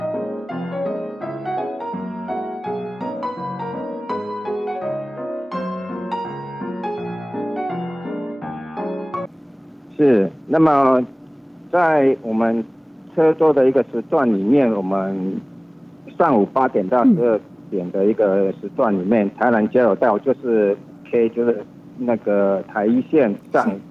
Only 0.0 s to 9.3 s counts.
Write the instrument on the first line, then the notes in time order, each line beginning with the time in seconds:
upright piano
0.00 D#4 D#5
0.13 G#3 A#3 C4 C#4 D#4
0.49 F1 F2 F4 F5
0.72 C#4 C#5
0.85 G#3 A#3 C4 C#4 D#4 D#5
1.21 C#2 E4 E5
1.45 F#4 F#5
1.57 B3 C#4 E4 G#4 G#5
1.80 A#4 A#5
1.93 F#2 A#3
2.28 G#3 A#3 E4 F#4 F#5
2.64 B1 G#4 G#5
3.00 A#3 B3 C#4 D#4 A#4 A#5
3.23 B4 B5
3.37 F#1
3.59 A#4 A#5
3.73 A#3 B3 C#4 D#4
4.09 G#2 G#3 B4 B5
4.45 G#3 B3 F#4 G#4 G#5
4.67 F#4 F#5
4.75 C#5
4.81 C#2 D#4 D#5
5.17 B3 C#4 D#4 F4
5.52 F#2 C5 C6
5.89 F#3 A#3 F4
6.12 A#4 A#5
6.24 C#2
6.60 F#3 A#3 F4
6.83 G#4 G#5
6.97 A#1
7.33 G#3 A#3 D4
7.56 F#4 F#5
7.69 F1 F2 F4 F5
8.05 G#3 A#3 D4
8.42 D#2
8.76 F#3 G#3 C#4 D#4 F4 G#4 G#5
9.13 A#1 C#5 C#6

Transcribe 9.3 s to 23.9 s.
是，那么在我们车多的一个时段里面，我们上午八点到十二点的一个时段里面，台南交流道就是 K，就是 那个台一线上